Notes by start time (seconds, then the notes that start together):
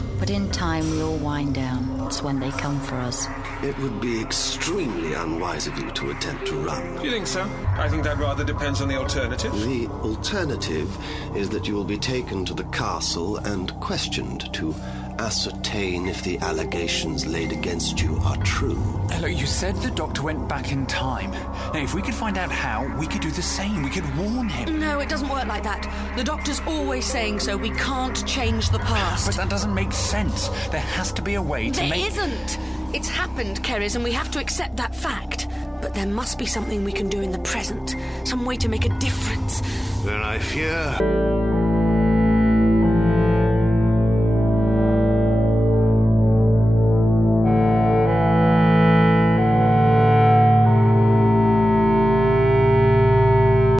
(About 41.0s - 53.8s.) Already playing: A1 A2 G3 G4
41.53 E3
42.83 F3
44.13 G3
47.43 D3
48.06 E3
49.38 D3
50.66 C3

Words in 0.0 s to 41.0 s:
but in time we all wind down. It's when they come for us. It would be extremely unwise of you to attempt to run. Do you think so? I think that rather depends on the alternative. The alternative is that you will be taken to the castle and questioned to ascertain if the allegations laid against you are true. Hello, you said the doctor went back in time. Now, if we could find out how, we could do the same. We could warn him. No, it doesn't work like that. The doctor's always saying so. We can't change the past. But that doesn't make sense. There has to be a way to There make. not It's happened, Keres, and we have to accept that fact. But there must be something we can do in the present. Some way to make a difference. Then I fear,